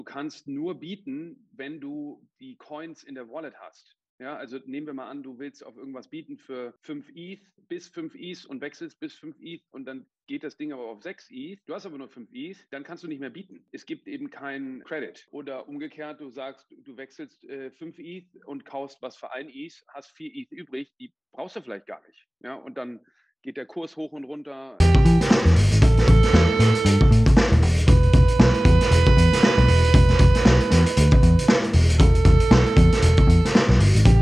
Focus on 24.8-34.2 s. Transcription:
Already playing: tenor saxophone G4
24.80 picked electric bass E2
24.95 kick
25.05 picked electric bass E3, closed hi-hat
25.21 snare, closed hi-hat
25.31 snare
25.45 picked electric bass E2, snare, closed hi-hat
25.56 picked electric bass G1, open hi-hat
25.72 picked electric bass G#1, closed hi-hat
25.81 picked electric bass A1, tenor saxophone A4, kick, closed hi-hat
25.97 snare, closed hi-hat
26.08 picked electric bass A1, kick, closed hi-hat
26.23 snare, closed hi-hat
26.33 picked electric bass E2, snare
26.59 picked electric bass A2, snare, closed hi-hat
26.75 closed hi-hat
26.85 picked electric bass G2, closed hi-hat
27.01 kick
27.11 picked electric bass A2, closed hi-hat
27.26 kick, closed hi-hat
27.37 snare
27.52 picked electric bass D#1, closed hi-hat
27.62 picked electric bass E1, open hi-hat
27.78 picked electric bass D#1, closed hi-hat
27.87 picked electric bass E1, tenor saxophone B4, kick, closed hi-hat
28.03 closed hi-hat
28.13 picked electric bass E1, kick, closed hi-hat
28.28 closed hi-hat
28.39 picked electric bass B1, snare
28.54 closed hi-hat
28.65 picked electric bass E2, kick, closed hi-hat
28.81 snare, closed hi-hat
28.91 picked electric bass E1, closed hi-hat
29.06 kick, closed hi-hat
29.17 picked electric bass E2, closed hi-hat
29.33 snare, closed hi-hat
29.43 snare
29.58 picked electric bass B1, closed hi-hat
29.68 picked electric bass E1, open hi-hat
29.84 picked electric bass D#1, closed hi-hat
29.94 picked electric bass E1, kick, closed hi-hat
30.08 snare, closed hi-hat
30.19 picked electric bass E1, kick, closed hi-hat
30.35 snare, closed hi-hat
30.45 picked electric bass B1, snare
30.60 closed hi-hat
30.70 picked electric bass E2, snare, closed hi-hat
30.86 closed hi-hat
30.97 picked electric bass D2, closed hi-hat
31.11 kick, closed hi-hat
31.23 picked electric bass E2, closed hi-hat
31.39 closed hi-hat
31.48 snare
31.64 closed hi-hat
31.73 picked electric bass E1, open hi-hat
31.90 picked electric bass D#1, closed hi-hat
31.99 picked electric bass E1, tenor saxophone A4, kick, closed hi-hat
32.15 closed hi-hat
32.25 picked electric bass E1, kick, closed hi-hat
32.40 closed hi-hat
32.51 picked electric bass B1, snare
32.66 closed hi-hat
32.77 picked electric bass E2, kick, closed hi-hat
32.92 snare, closed hi-hat
33.02 picked electric bass E1, closed hi-hat
33.17 kick, closed hi-hat
33.27 picked electric bass E2, closed hi-hat
33.45 snare, closed hi-hat
33.55 snare
33.69 picked electric bass B1, snare
33.79 picked electric bass G1, open hi-hat
33.95 picked electric bass G#1, closed hi-hat
34.05 picked electric bass A1, tenor saxophone G4, kick, closed hi-hat

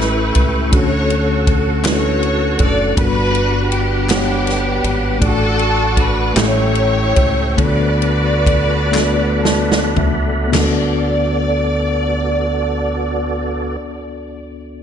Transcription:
Already playing: fingered electric bass A1, tine electric piano A2 A3 C#4 E4 G4 A4 B4, string section E4 G4 B4, tonewheel organ A4 E5 G5 C#6
0.00 snare
0.35 fingered electric bass C#2, kick, ride bell
0.70 fingered electric bass D2, tine electric piano D3 A3 C#4 D4 F#4, tonewheel organ F#5, kick, ride bell
0.74 string section F#4 A4 C#5, tine electric piano A4
1.10 ride bell
1.47 kick, ride bell
1.83 tine electric piano A3 C#4 D4 E4 B4, snare, clap, ride bell
1.87 string section F#4 A4 C#5
1.92 tine electric piano F#4
2.23 ride bell
2.59 fingered electric bass F#1, string section D5, kick, ride bell
2.96 fingered electric bass G1, tine electric piano G2 G3 B3 D4 F#4 A#4, string section B4, tonewheel organ F#5 B5, kick, ride bell
3.00 tonewheel organ G3, string section D4 F#4
3.06 tine electric piano B4
3.35 ride bell
3.72 string section B3 D4 G4, ride bell
4.09 tine electric piano B3 D4 G4 C#5 F#5, snare, clap, ride bell
4.47 snare, ride bell
4.84 fingered electric bass G#1, ride bell
5.19 fingered electric bass A1, tine electric piano A2 A3 D4 F4 A4 D5, tonewheel organ A4 D6, kick, ride bell
5.24 string section D4 F#4 A4, tine electric piano F#4
5.59 ride bell
5.97 string section B4, kick, ride bell
6.33 fingered electric bass A1, tine electric piano A2 A3 C4 E4 G4 A4, tonewheel organ E5 G5 C#6, snare, clap, ride bell
6.38 tine electric piano C#4, string section E4 G4 C#5
6.75 ride bell
7.16 fingered electric bass C#2, kick, ride bell
7.57 fingered electric bass D2, tine electric piano D3 A3 B3 D4 F4 A4, tonewheel organ A4 D5 F#5 B5, kick, ride bell
7.62 string section F#4 B4 D5
7.66 tine electric piano F#4
8.02 ride bell
8.46 kick, ride bell
8.91 tine electric piano A3 B3 D4 F#4 A4, clap
8.96 snare
9.43 tine electric piano A5, snare
9.72 snare
9.97 fingered electric bass C#2, tine electric piano E5, floor tom
10.47 tine electric piano B3
10.52 fingered electric bass D2, tine electric piano D2 D4 F#4, tonewheel organ B3 F#4 A4 D5, string section D5, snare, clap, floor tom, crash
10.61 tine electric piano A4

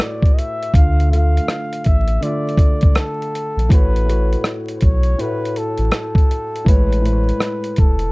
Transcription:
Already playing: felt piano A2 A3 F#4 B4 C#5 E5
0.00 flugelhorn D5
0.22 kick, closed hi-hat
0.34 flugelhorn D#5
0.38 flugelhorn E5, closed hi-hat
0.63 closed hi-hat
0.74 sub bass D2, felt piano D3 A3 F4, flugelhorn F5, kick, closed hi-hat
0.79 felt piano F5
1.00 closed hi-hat
1.11 felt piano D3 A3 F4, flugelhorn F5, closed hi-hat
1.16 felt piano F5
1.37 closed hi-hat
1.48 cross-stick, closed hi-hat
1.73 closed hi-hat
1.84 sub bass A1, flugelhorn E5, kick, closed hi-hat
2.08 closed hi-hat
2.21 felt piano D3 A3 F4, flugelhorn D5, closed hi-hat
2.25 felt piano E5
2.49 closed hi-hat
2.57 kick, closed hi-hat
2.81 sub bass C#2, kick, closed hi-hat
2.95 flugelhorn A4, cross-stick, closed hi-hat
3.22 closed hi-hat
3.35 closed hi-hat
3.57 sub bass A#1, closed hi-hat
3.69 sub bass A1, felt piano A2 A3 F#4, flugelhorn B4, kick, closed hi-hat
3.73 felt piano C#5
3.96 closed hi-hat
4.06 felt piano A2 A3 F#4, closed hi-hat
4.11 felt piano C#5
4.33 closed hi-hat
4.44 cross-stick, closed hi-hat
4.68 closed hi-hat
4.78 flugelhorn C5, closed hi-hat
4.82 sub bass B1, flugelhorn C#5, kick
5.03 closed hi-hat
5.18 felt piano A2 A3 F#4, flugelhorn B4, closed hi-hat
5.23 felt piano C#5
5.45 closed hi-hat
5.56 flugelhorn A4, closed hi-hat
5.78 sub bass A1, closed hi-hat
5.92 flugelhorn A4, cross-stick, closed hi-hat
6.15 kick, closed hi-hat
6.31 closed hi-hat
6.56 closed hi-hat
6.64 sub bass A1, felt piano A2 G#3 B4, flugelhorn B4, kick, closed hi-hat
6.69 felt piano C#5
6.92 closed hi-hat
7.01 felt piano A2 G#3 B4, closed hi-hat
7.06 felt piano C5
7.13 felt piano C#5
7.29 closed hi-hat
7.40 cross-stick, closed hi-hat
7.64 closed hi-hat
7.76 sub bass E1, flugelhorn A4, kick, closed hi-hat
7.99 closed hi-hat

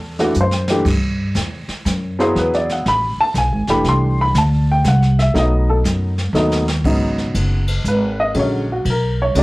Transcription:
Already playing: upright bass E2, upright piano A4
0.19 upright piano E3 A3 D4 F#4, snare
0.35 upright bass F#2, hi-hat pedal
0.41 upright piano C5
0.51 snare
0.68 upright piano E3 A3 D4 G4, snare
0.85 upright bass G2, brush sweep, kick, snare, crash
1.35 upright bass E2, kick, snare, hi-hat pedal
1.68 muted upright bass stroke, snare
1.85 upright bass F#2, kick, snare, hi-hat pedal
2.19 upright piano F#3 B3 E4 G#4 C5, snare
2.35 upright bass E2, upright piano B4, brush sweep, kick, snare
2.54 upright piano D5, snare
2.69 upright piano F#5, snare
2.85 upright bass A1, upright piano B5, kick, snare
3.18 upright piano A5, muted upright bass stroke
3.34 upright bass B1, upright piano G#5, kick, snare, hi-hat pedal
3.52 upright bass G#1
3.67 upright bass E1, upright piano E3 A3 D4 G4 B5, snare
3.84 upright bass C2, brush sweep, kick, snare
3.89 upright piano C6
4.21 upright piano B5
4.35 upright bass D2, upright piano A5, kick, snare, hi-hat pedal
4.71 upright piano G5
4.84 upright bass C2, upright piano F#5, kick, snare, hi-hat pedal
5.03 snare
5.19 upright piano E5, snare
5.34 upright bass B1, upright piano F#3 A3 B3 D#4, brush sweep, kick, snare
5.38 upright piano D#5
5.70 upright piano A4
5.84 upright bass F#2, kick, snare, hi-hat pedal
6.18 snare
6.33 upright bass D#2, upright piano F#3 A3 B3 D#4, snare
6.52 snare
6.68 snare
6.84 upright bass G#1, upright piano C#3 F#3 B3 D#4, kick, crash
7.18 snare
7.34 upright bass F#1, kick, hi-hat pedal, ride
7.68 ride
7.84 upright bass G#1, upright piano B4, kick, hi-hat pedal
8.20 upright piano D#5
8.34 upright bass A#1, upright piano D3 F#3 G#3 C#4, kick, ride
8.39 upright piano C#5
8.72 upright piano F#4
8.85 upright bass B1, kick, ride
8.90 upright piano A#4
9.22 upright piano C#5
9.35 upright bass C#2, upright piano D3 F#3 G#3 C#4 D5, kick, hi-hat pedal, ride

